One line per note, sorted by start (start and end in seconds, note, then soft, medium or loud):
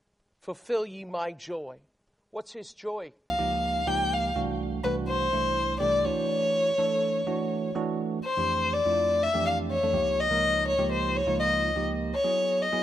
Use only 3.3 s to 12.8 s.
3.30 3.89 F5 medium
3.39 3.82 C#2 medium
3.39 3.82 F3 medium
3.39 3.82 A#3 medium
3.39 3.82 D#4 medium
3.39 3.82 G4 medium
3.87 4.30 C#2 medium
3.87 4.30 F3 medium
3.87 4.30 A#3 medium
3.87 4.30 D#4 medium
3.87 4.30 G4 medium
3.87 4.14 G5 medium
4.13 4.36 F5 medium
4.35 4.78 C2 medium
4.35 4.79 E3 medium
4.35 4.79 A3 medium
4.35 4.79 D4 medium
4.35 4.79 F#4 medium
4.84 5.27 C2 medium
4.84 5.27 E3 medium
4.84 5.27 A3 medium
4.84 5.27 D4 medium
4.84 5.27 F#4 medium
4.84 4.95 B4 medium
5.08 5.77 C5 medium
5.33 5.76 C2 medium
5.33 5.76 E3 medium
5.33 5.76 A3 medium
5.33 5.76 D4 medium
5.33 5.76 E4 medium
5.80 6.05 C2 medium
5.80 6.04 E3 medium
5.80 6.04 A3 medium
5.80 6.04 D4 medium
5.80 6.05 G4 medium
5.80 6.06 D5 medium
6.04 6.70 E3 medium
6.04 6.69 A3 medium
6.04 6.70 D4 medium
6.04 6.70 F#4 medium
6.04 7.75 C#5 medium
6.78 7.21 E3 medium
6.78 7.21 A3 medium
6.78 7.21 D4 medium
6.78 7.21 A4 medium
7.26 7.69 E3 medium
7.26 7.69 A3 medium
7.26 7.70 D4 medium
7.26 7.70 F#4 medium
7.75 8.18 E3 medium
7.75 8.18 A3 medium
7.75 8.18 D4 medium
7.75 8.18 F#4 medium
8.25 8.75 C5 medium
8.37 8.79 F2 medium
8.37 8.79 E3 medium
8.37 8.79 A3 medium
8.37 8.79 D4 medium
8.37 8.79 G4 medium
8.73 9.24 D5 medium
8.86 9.27 F2 medium
8.86 9.27 A3 medium
8.86 9.27 D4 medium
8.86 9.27 E4 medium
8.86 9.27 F4 medium
9.23 9.46 E5 loud
9.34 9.76 F2 medium
9.34 9.76 E3 medium
9.34 9.76 A3 medium
9.34 9.76 D4 medium
9.34 9.76 G4 medium
9.46 9.57 F5 medium
9.71 10.21 C#5 medium
9.83 9.94 F2 medium
9.83 9.94 E3 medium
9.83 9.94 A3 medium
9.83 9.94 D4 medium
9.83 9.94 A4 medium
9.93 10.26 C#2 medium
9.93 10.26 F3 medium
9.93 10.26 A#3 medium
9.93 10.26 D#4 medium
9.93 10.26 G4 medium
10.20 10.67 D#5 medium
10.30 10.73 C#2 medium
10.30 10.73 F3 medium
10.30 10.73 A#3 medium
10.30 10.73 D#4 medium
10.30 10.73 A#4 medium
10.68 10.90 C#5 medium
10.78 11.21 C#2 medium
10.78 11.21 F3 medium
10.78 11.21 A#3 medium
10.78 11.21 D#4 medium
10.78 11.21 G4 medium
10.92 11.18 C5 medium
11.16 11.39 C#5 medium
11.27 11.69 C#2 medium
11.27 11.69 F3 medium
11.27 11.70 A#3 medium
11.27 11.69 D#4 medium
11.27 11.69 F4 medium
11.39 11.84 D#5 medium
11.76 12.12 C#2 medium
11.76 12.12 F3 medium
11.76 12.12 A#3 medium
11.76 12.12 D#4 medium
11.76 12.12 G4 medium
12.15 12.63 C#5 medium
12.24 12.66 F#3 medium
12.24 12.66 B3 medium
12.24 12.67 E4 medium
12.24 12.67 G#4 medium
12.62 12.82 D#5 medium
12.72 12.82 F#3 medium
12.72 12.82 B3 medium
12.72 12.82 E4 medium
12.72 12.82 G#4 medium